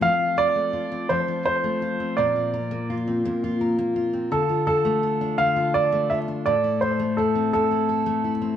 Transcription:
0.00 1.09 F3 medium
0.00 0.55 A3 soft
0.00 0.91 C4 soft
0.00 0.36 A4 soft
0.00 0.39 F5 medium
0.19 0.73 F4 soft
0.37 1.09 A4 medium
0.37 1.12 D5 medium
0.56 1.63 A3 soft
0.73 1.28 F4 soft
0.92 2.00 C4 soft
1.09 4.31 F3 medium
1.09 1.44 A4 soft
1.09 1.43 C5 medium
1.28 1.82 F4 medium
1.45 2.17 A4 medium
1.45 2.19 C5 medium
1.64 2.24 A3 soft
1.82 2.35 F4 soft
2.00 2.57 C4 soft
2.17 3.24 A#2 medium
2.17 2.52 A#4 soft
2.17 2.93 D5 medium
2.36 2.90 F4 soft
2.54 3.25 A#4 medium
2.71 3.77 A#3 soft
2.90 3.43 F4 soft
3.07 4.12 C4 soft
3.25 4.39 A#2 medium
3.25 3.60 A#4 medium
3.44 3.95 F4 medium
3.61 4.32 A#4 medium
3.79 4.39 A#3 medium
3.96 4.49 F4 soft
4.13 4.38 C4 soft
4.32 5.37 D3 medium
4.32 4.65 A4 medium
4.32 4.66 A4 soft
4.49 5.02 F4 soft
4.67 5.38 A4 medium
4.67 5.41 A4 medium
4.85 5.92 A3 medium
5.03 5.55 F4 medium
5.21 6.27 D4 soft
5.38 6.53 D3 medium
5.38 5.74 A4 medium
5.38 5.75 F5 medium
5.56 6.09 F4 soft
5.74 6.46 A4 medium
5.74 6.11 D5 medium
5.92 6.99 A3 medium
6.10 6.53 F4 soft
6.10 6.18 E5 medium
6.28 6.53 D4 soft
6.46 7.52 A2 medium
6.46 6.81 A4 medium
6.46 6.79 D5 medium
6.64 7.17 E4 soft
6.81 7.53 A4 medium
6.81 7.18 C5 medium
6.99 8.06 A3 medium
7.17 7.70 E4 soft
7.17 7.50 A4 medium
7.35 8.41 C4 soft
7.53 8.56 A2 medium
7.53 8.30 A4 medium
7.53 7.88 A4 medium
7.71 8.23 E4 soft
7.89 8.56 A4 medium
8.06 8.56 A3 soft
8.24 8.56 E4 soft
8.42 8.56 C4 soft

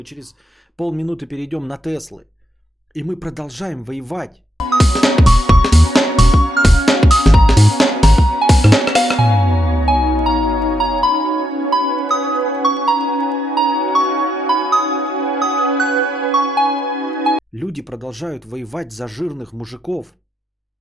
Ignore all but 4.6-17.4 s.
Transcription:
4.60 5.49 B3 medium
4.60 11.66 F#4 medium
4.60 6.15 C#5 medium
4.60 6.15 A#5 medium
4.72 4.90 D#6 medium
4.80 kick loud
4.80 open hi-hat loud
4.95 snare soft
5.03 snare loud
5.18 kick loud
5.26 5.37 D#1 loud
5.26 5.42 C#6 medium
5.26 open hi-hat medium
5.49 5.60 D#1 loud
5.49 7.79 C#4 medium
5.49 5.70 C#6 loud
5.49 kick loud
5.64 snare medium
5.72 5.83 D#2 loud
5.72 open hi-hat loud
5.90 7.97 F5 medium
5.96 snare loud
6.18 6.29 D#1 medium
6.18 6.39 C#6 loud
6.18 open hi-hat medium
6.23 7.97 G#5 medium
6.34 kick medium
6.57 6.75 F6 medium
6.65 6.76 D#1 medium
6.65 kick medium
6.65 open hi-hat loud
6.88 snare loud
7.03 kick loud
7.11 9.18 B3 medium
7.11 7.27 D#6 medium
7.11 open hi-hat loud
7.26 7.53 G#1 medium
7.26 snare medium
7.31 11.66 C#5 medium
7.31 7.54 A#5 medium
7.31 kick loud
7.49 snare medium
7.57 7.68 G#2 medium
7.57 open hi-hat loud
7.77 9.85 A#5 medium
7.77 snare loud
8.03 8.14 G#1 medium
8.03 8.24 A#5 loud
8.03 snare medium
8.03 open hi-hat medium
8.18 kick medium
8.41 8.59 G#5 medium
8.49 kick loud
8.49 cross-stick medium
8.49 open hi-hat loud
8.64 8.72 G#2 medium
8.64 cross-stick medium
8.72 cross-stick medium
8.72 snare loud
8.87 cross-stick medium
8.95 9.11 F5 medium
8.95 cross-stick medium
8.95 open hi-hat loud
9.10 cross-stick medium
9.18 11.59 D#4 medium
9.18 9.39 G#5 medium
9.18 sub drop medium
9.85 10.80 F5 medium
9.85 10.08 G#5 medium
9.92 17.39 G#5 medium
10.26 10.44 A#5 medium
10.80 13.54 C#4 medium
10.80 10.96 A#5 medium
11.03 11.23 B5 medium
11.21 12.88 B4 medium
11.68 12.88 F#5 medium
11.68 11.93 B5 medium
12.11 12.28 D#6 medium
12.65 12.81 C#6 medium
12.88 15.35 D#4 medium
12.88 13.08 A#5 medium
13.14 15.35 F#4 medium
13.34 15.35 C#5 medium
13.57 13.77 A#5 medium
13.62 14.49 F5 medium
13.95 14.13 C#6 medium
14.49 17.23 C#4 medium
14.49 14.65 B5 medium
14.70 16.57 B4 medium
14.70 16.57 F#5 medium
14.70 14.93 D#6 medium
15.42 15.62 D#6 medium
15.80 15.98 F#6 medium
16.34 16.50 C#6 medium
16.57 17.39 D#4 medium
16.57 16.77 G#5 medium
16.75 17.39 F#4 medium
17.02 17.39 C#5 medium
17.26 17.39 G#5 medium
17.31 17.39 F5 medium

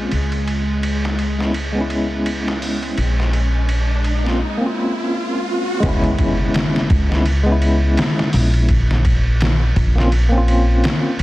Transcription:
0.00 4.40 G#3 medium
0.00 0.11 C#4 medium
0.00 0.13 F4 medium
0.11 2.94 C#2 medium
0.11 ride medium
0.11 riser medium
0.32 ride soft
0.47 ride medium
0.83 ride medium
1.05 snare soft
1.19 ride medium
1.39 1.51 G#3 medium
1.39 1.51 B3 medium
1.39 1.52 C#4 medium
1.39 snare soft
1.43 1.53 E4 medium
1.54 ride medium
1.72 2.94 G#3 medium
1.72 2.96 B3 medium
1.78 2.97 C#4 medium
1.78 2.99 E4 medium
1.90 ride medium
2.26 ride medium
2.48 snare medium
2.62 open hi-hat medium
2.83 ride soft
2.98 4.40 A#1 medium
2.98 ride medium
3.20 snare soft
3.33 ride medium
3.69 ride medium
4.04 ride medium
4.24 4.36 A#3 medium
4.24 4.37 C4 medium
4.24 4.38 C#4 medium
4.24 snare soft
4.29 4.39 F4 medium
4.58 5.80 A#3 medium
4.58 5.81 C4 medium
4.64 5.83 C#4 medium
4.64 5.84 F4 medium
5.80 6.15 C#2 medium
5.80 6.89 G#3 medium
5.80 6.90 B3 medium
5.80 kick medium
5.80 ride medium
5.80 impact medium
5.86 6.92 C#4 medium
5.86 6.93 E4 loud
6.04 ride soft
6.18 kick loud
6.18 ride medium
6.54 snare loud
6.54 ride medium
6.76 snare medium
6.90 7.94 C#2 loud
6.90 kick medium
6.90 ride medium
7.10 7.22 G#3 medium
7.10 7.23 B3 medium
7.10 7.24 C#4 medium
7.10 snare soft
7.14 7.24 E4 medium
7.25 ride medium
7.43 8.65 G#3 medium
7.43 8.67 B3 medium
7.49 8.68 C#4 medium
7.49 8.70 E4 medium
7.62 ride medium
7.97 snare loud
7.97 ride loud
8.19 snare medium
8.33 9.73 A#1 loud
8.33 open hi-hat medium
8.54 ride soft
8.69 kick loud
8.69 ride medium
8.91 snare soft
9.05 kick loud
9.05 ride medium
9.40 snare loud
9.40 ride medium
9.76 10.80 A#1 medium
9.76 kick medium
9.76 ride medium
9.95 10.08 A#3 medium
9.95 10.09 C4 medium
9.95 10.09 C#4 medium
9.95 snare soft
10.00 10.10 F4 medium
10.12 ride medium
10.29 11.22 A#3 medium
10.29 11.22 C4 medium
10.35 11.22 C#4 medium
10.35 11.22 F4 loud
10.48 ride medium
10.84 snare loud
10.84 ride medium
11.19 ride medium

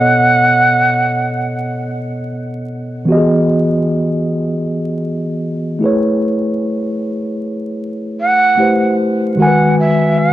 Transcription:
0.00 3.01 B2 medium
0.00 3.02 B3 medium
0.00 3.03 A4 medium
0.00 3.04 C#5 medium
0.00 3.05 D#5 medium
0.00 1.84 F#5 loud
3.05 5.78 E3 medium
3.05 5.79 B3 medium
3.05 5.80 F#4 medium
3.11 3.17 G4 medium
3.11 5.82 D#5 medium
3.17 5.81 G#4 medium
5.79 8.53 A3 medium
5.79 8.54 E4 medium
5.79 8.55 G#4 medium
5.84 8.56 B4 medium
5.84 8.57 C#5 medium
8.20 8.95 F#5 loud
8.57 9.37 A3 medium
8.57 9.38 E4 medium
8.57 9.38 G4 medium
8.57 9.38 B4 medium
8.57 9.39 C5 medium
9.36 10.33 D#3 medium
9.36 10.33 G#3 medium
9.36 10.33 F#4 medium
9.40 9.48 A#4 medium
9.40 9.76 F#5 medium
9.40 10.33 G#5 medium
9.47 10.33 B4 medium
9.79 10.20 E5 medium
10.18 10.33 F#5 loud

